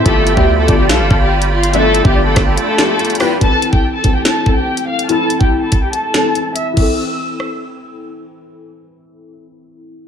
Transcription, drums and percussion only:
0.06 kick loud
0.06 closed hi-hat medium
0.27 closed hi-hat medium
0.37 kick loud
0.68 kick loud
0.68 closed hi-hat medium
0.89 snare loud
0.89 closed hi-hat medium
1.11 kick loud
1.42 closed hi-hat medium
1.63 closed hi-hat medium
1.74 closed hi-hat medium
1.95 closed hi-hat medium
2.05 kick loud
2.36 kick loud
2.36 cross-stick loud
2.36 snare medium
2.36 closed hi-hat medium
2.57 closed hi-hat medium
2.78 snare loud
2.99 closed hi-hat soft
3.05 closed hi-hat soft
3.10 closed hi-hat medium
3.15 closed hi-hat medium
3.20 cross-stick loud
3.20 open hi-hat medium
3.41 kick loud
3.41 closed hi-hat medium
3.62 closed hi-hat medium
3.73 kick loud
4.04 kick loud
4.04 closed hi-hat medium
4.25 snare loud
4.25 closed hi-hat medium
4.46 kick medium
4.77 closed hi-hat medium
4.99 closed hi-hat medium
5.09 closed hi-hat medium
5.30 closed hi-hat medium
5.41 kick loud
5.72 kick medium
5.72 closed hi-hat medium
5.93 closed hi-hat medium
6.14 snare loud
6.35 closed hi-hat medium
6.56 closed hi-hat medium
6.77 kick loud
6.77 crash medium
7.40 cross-stick medium

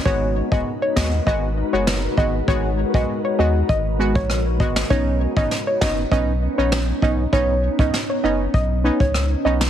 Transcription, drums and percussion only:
0.06 kick loud
0.52 kick loud
0.97 kick loud
0.97 snare loud
1.27 kick medium
1.87 cross-stick medium
1.87 snare loud
2.18 kick medium
2.48 kick loud
2.94 kick loud
3.69 kick medium
4.15 kick loud
4.30 cross-stick medium
4.60 kick loud
4.76 snare medium
4.90 kick loud
5.37 kick loud
5.51 snare medium
5.81 kick loud
5.81 snare loud
6.12 kick medium
6.72 cross-stick medium
6.72 snare loud
7.02 kick medium
7.33 kick loud
7.79 kick loud
7.94 snare medium
8.54 kick medium
9.00 kick loud
9.14 cross-stick medium
9.61 snare loud

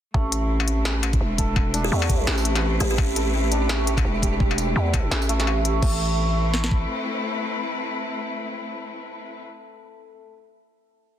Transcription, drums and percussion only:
0.14 kick loud
0.32 closed hi-hat medium
0.60 struck metal medium
0.68 closed hi-hat medium
0.85 snare loud
1.03 closed hi-hat medium
1.03 struck metal medium
1.13 kick loud
1.13 closed hi-hat soft
1.38 kick medium
1.38 closed hi-hat medium
1.56 kick loud
1.56 struck metal soft
1.74 closed hi-hat medium
1.74 tambourine soft
2.02 struck metal medium
2.09 kick loud
2.09 closed hi-hat medium
2.27 snare loud
2.38 tambourine medium
2.45 closed hi-hat medium
2.55 snare soft
2.55 closed hi-hat soft
2.55 struck metal medium
2.81 closed hi-hat medium
2.98 kick loud
2.98 struck metal medium
3.16 closed hi-hat medium
3.52 closed hi-hat medium
3.69 snare loud
3.87 closed hi-hat medium
3.97 kick loud
3.97 closed hi-hat soft
3.97 struck metal medium
4.22 kick medium
4.22 closed hi-hat medium
4.40 kick loud
4.51 struck metal soft
4.58 closed hi-hat medium
4.58 tambourine soft
4.94 kick loud
4.94 closed hi-hat medium
4.94 struck metal medium
5.11 snare loud
5.22 tambourine medium
5.29 closed hi-hat medium
5.40 snare soft
5.40 closed hi-hat soft
5.47 struck metal soft
5.65 closed hi-hat medium
5.82 kick loud
5.82 crash medium
6.54 snare medium
6.64 snare medium
6.71 kick medium

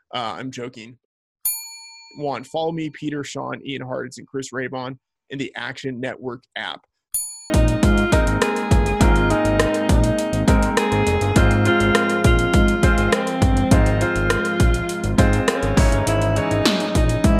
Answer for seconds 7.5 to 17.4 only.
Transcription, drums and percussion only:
7.54 kick medium
7.54 closed hi-hat medium
7.68 closed hi-hat medium
7.83 kick medium
7.83 closed hi-hat medium
7.98 closed hi-hat soft
8.12 kick medium
8.12 closed hi-hat medium
8.27 closed hi-hat medium
8.42 cross-stick loud
8.42 closed hi-hat medium
8.56 closed hi-hat soft
8.71 kick medium
8.71 closed hi-hat medium
8.86 closed hi-hat soft
9.01 kick loud
9.01 closed hi-hat medium
9.16 closed hi-hat soft
9.30 closed hi-hat medium
9.45 closed hi-hat soft
9.60 cross-stick loud
9.60 closed hi-hat medium
9.74 closed hi-hat soft
9.89 kick medium
9.89 closed hi-hat medium
10.04 closed hi-hat medium
10.19 closed hi-hat medium
10.33 closed hi-hat soft
10.48 kick medium
10.48 closed hi-hat medium
10.63 closed hi-hat medium
10.77 cross-stick loud
10.77 closed hi-hat medium
10.92 closed hi-hat soft
11.07 closed hi-hat medium
11.21 closed hi-hat soft
11.36 kick loud
11.36 closed hi-hat loud
11.51 closed hi-hat soft
11.65 closed hi-hat medium
11.80 closed hi-hat soft
11.95 cross-stick loud
11.95 closed hi-hat medium
12.10 closed hi-hat soft
12.24 kick medium
12.24 closed hi-hat medium
12.39 closed hi-hat medium
12.54 kick medium
12.54 closed hi-hat medium
12.68 closed hi-hat soft
12.83 kick medium
12.83 closed hi-hat medium
12.98 closed hi-hat medium
13.12 cross-stick loud
13.12 closed hi-hat medium
13.27 closed hi-hat soft
13.42 kick medium
13.42 closed hi-hat medium
13.57 closed hi-hat soft
13.71 kick loud
13.71 closed hi-hat loud
13.86 closed hi-hat soft
14.01 closed hi-hat medium
14.16 closed hi-hat soft
14.30 cross-stick loud
14.30 closed hi-hat medium
14.45 closed hi-hat soft
14.60 kick medium
14.60 closed hi-hat medium
14.74 closed hi-hat medium
14.89 closed hi-hat medium
15.04 closed hi-hat soft
15.18 kick medium
15.18 closed hi-hat medium
15.33 closed hi-hat medium
15.48 cross-stick loud
15.48 closed hi-hat medium
15.63 closed hi-hat soft
15.77 kick loud
15.77 open hi-hat medium
15.92 closed hi-hat soft
16.07 closed hi-hat loud
16.22 closed hi-hat soft
16.36 closed hi-hat medium
16.51 closed hi-hat soft
16.65 snare loud
16.65 closed hi-hat medium
16.80 closed hi-hat medium
16.95 kick medium
16.95 closed hi-hat medium
17.09 closed hi-hat medium
17.24 kick medium
17.24 closed hi-hat medium

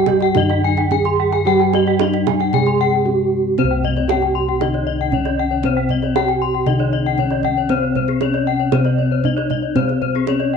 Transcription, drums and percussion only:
0.06 kendang high soft
0.06 kendang low soft
0.20 kendang slap soft
0.35 kendang high soft
0.35 kendang low soft
0.50 kendang slap soft
0.77 kendang slap soft
0.91 kendang low soft
1.05 kendang slap soft
1.32 kendang slap soft
1.59 kendang slap soft
1.73 kendang high soft
1.87 kendang slap soft
1.99 kendang high soft
2.13 kendang slap soft
2.27 kendang high soft
2.27 kendang low soft
2.40 kendang slap soft
2.53 kendang low soft
2.66 kendang slap soft
3.58 kendang low soft
3.84 kendang low soft
3.96 kendang slap soft
4.09 kendang high soft
4.22 kendang slap soft
4.61 kendang high soft
4.74 kendang slap soft
5.12 kendang low soft
5.25 kendang slap soft
5.63 kendang low soft
5.89 kendang low soft
6.02 kendang slap soft
6.16 kendang high soft
6.29 kendang slap soft
6.66 kendang high soft
6.79 kendang slap soft
7.18 kendang low soft
7.30 kendang slap soft
7.43 kendang low soft
7.69 kendang low soft
7.95 kendang low soft
8.08 kendang slap soft
8.21 kendang high soft
8.34 kendang slap soft
8.72 kendang high soft
8.85 kendang slap soft
9.24 kendang low soft
9.38 kendang slap soft
9.50 kendang low soft
9.76 kendang low soft
9.89 kendang slap soft
10.02 kendang low soft
10.15 kendang slap soft
10.27 kendang high soft
10.40 kendang slap soft

